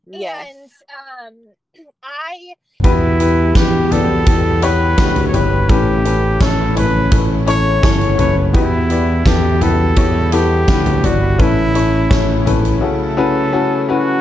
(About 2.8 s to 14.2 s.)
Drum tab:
HH |x-x-x-x-x-x-xxx-|x-x-x-x-x-x-xxx-|x-x-x-x-x-x-xxx-|x-x-x-xx--------|
SD |----o-------o---|----o-------o---|----o-------o---|----o-----------|
FT |------o------oo-|------o-------o-|------o------oo-|------o---------|
BD |o---o---o---o---|o---o---o---o---|o---o---o---o---|o---o-----------|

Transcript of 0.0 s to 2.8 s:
Yes. And um, I.